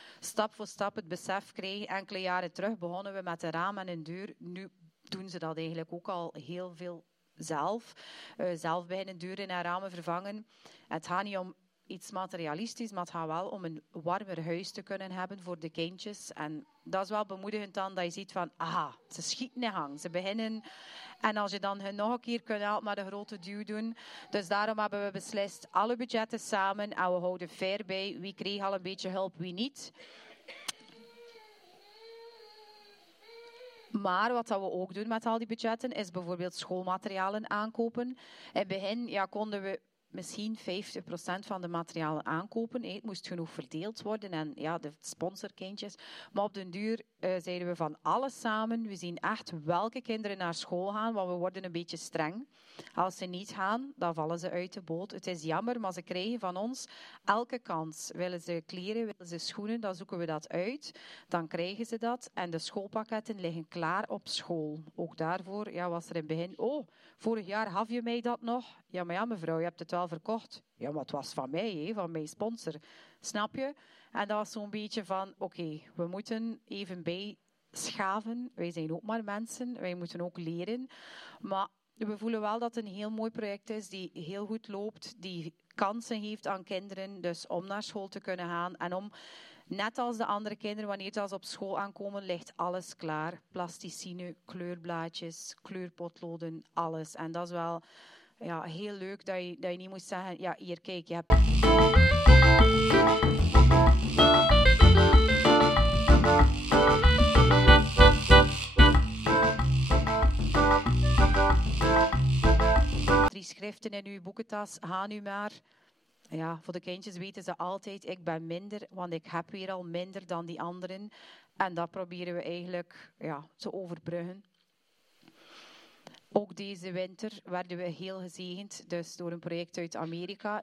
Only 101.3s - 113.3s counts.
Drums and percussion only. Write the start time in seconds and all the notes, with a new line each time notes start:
101.31 bombo low, bombo rim, high conga, long guiro
101.47 high conga
101.63 bombo rim, high conga, short guiro
101.78 bombo rim, high conga, short guiro
101.94 bombo rim, high conga, long guiro
102.26 bombo low, bombo rim, high conga, short guiro
102.42 bombo rim, short guiro
102.59 bombo low, bombo rim, long guiro
102.74 high conga
102.90 bombo rim, high conga, short guiro
103.07 bombo rim, short guiro
103.23 bombo rim, high conga, long guiro
103.39 high conga
103.54 bombo low, bombo rim, low conga, short guiro
103.71 bombo rim, low conga, short guiro
103.86 bombo low, bombo rim, high conga, long guiro
104.03 high conga
104.18 bombo rim, high conga, short guiro
104.34 bombo rim, high conga, short guiro
104.49 bombo rim, high conga, long guiro
104.81 bombo low, bombo rim, high conga, short guiro
104.97 bombo rim, short guiro
105.13 bombo low, bombo rim, high conga, long guiro
105.30 high conga
105.45 bombo rim, high conga, short guiro
105.61 bombo rim, high conga, short guiro
105.77 bombo rim, long guiro
106.08 bombo low, bombo rim, high conga, low conga, short guiro
106.24 bombo rim, short guiro
106.39 bombo low, bombo rim, high conga, long guiro
106.72 bombo rim, high conga, short guiro
106.87 bombo rim, high conga, short guiro
107.04 bombo rim, high conga, long guiro
107.35 bombo low, bombo rim, high conga, short guiro
107.51 bombo rim, short guiro
107.67 bombo low, high conga, long guiro
107.98 bombo low, high conga, long guiro
108.30 bombo low, high conga, long guiro
108.78 bombo low, high conga, long guiro
108.94 bombo low, bombo rim, high conga, long guiro
109.26 bombo rim, high conga, short guiro
109.43 bombo rim, high conga, short guiro
109.59 bombo rim, high conga, long guiro
109.91 bombo low, bombo rim, high conga, short guiro
110.07 bombo rim, short guiro
110.22 bombo low, bombo rim, long guiro
110.39 high conga
110.54 bombo rim, high conga, short guiro
110.71 bombo rim, short guiro
110.86 bombo rim, high conga, long guiro
111.18 bombo low, bombo rim, high conga, short guiro
111.34 bombo rim, short guiro
111.50 bombo low, bombo rim, high conga, long guiro
111.66 high conga
111.81 bombo rim, high conga, short guiro
111.96 bombo rim, short guiro
112.12 bombo rim, long guiro
112.44 bombo low, bombo rim, high conga, short guiro
112.60 bombo rim, short guiro
112.76 bombo low, bombo rim, high conga, long guiro
112.92 high conga
113.08 bombo rim, high conga, short guiro
113.24 bombo rim, short guiro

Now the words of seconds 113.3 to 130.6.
drie schriften in je boekentas, ga nu maar. Ja, voor de kindjes weten ze altijd, ik ben minder, want ik heb weer al minder dan die anderen. En dat proberen we eigenlijk ja, te overbruggen. Ook deze winter werden we heel gezegend, dus door een project uit Amerika.